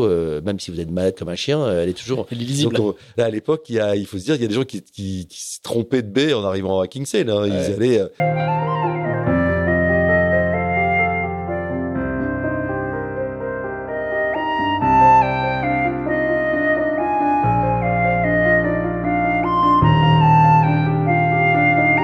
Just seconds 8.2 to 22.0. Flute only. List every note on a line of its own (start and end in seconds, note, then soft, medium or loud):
8.20 8.34 F5 loud
8.35 8.49 G5 medium
8.48 8.60 A5 medium
8.58 8.69 A#5 medium
8.67 8.77 C6 medium
8.75 8.83 A#5 medium
8.82 8.89 A5 medium
8.87 8.97 G5 medium
8.95 9.06 F5 medium
9.05 9.15 D#5 medium
9.14 9.25 C5 medium
9.24 9.69 D5 medium
9.68 10.55 D#5 medium
10.53 11.25 F5 medium
11.48 11.96 D5 medium
11.95 13.38 C5 medium
13.38 13.89 C5 medium
13.88 14.35 D#5 medium
14.34 14.79 A#5 medium
14.80 15.23 A5 medium
15.22 15.65 G5 medium
15.63 15.87 F5 medium
16.07 16.99 D#5 loud
16.98 17.83 G#5 medium
17.82 18.25 F5 medium
18.24 18.66 D#5 medium
18.64 19.06 D5 medium
19.04 19.46 F5 medium
19.44 19.82 C6 medium
19.83 20.22 A#5 medium
20.21 20.65 A5 medium
20.63 20.87 G5 medium
21.06 21.99 F5 loud
21.98 22.04 A#5 loud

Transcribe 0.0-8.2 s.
euh, même si vous êtes malade comme un chien, euh, elle est toujours. Elle est lisible. là, à l'époque, il, il faut se dire, il y a des gens qui, qui, qui se trompaient de baie en arrivant à Kingsale. Hein. Ils, allaient,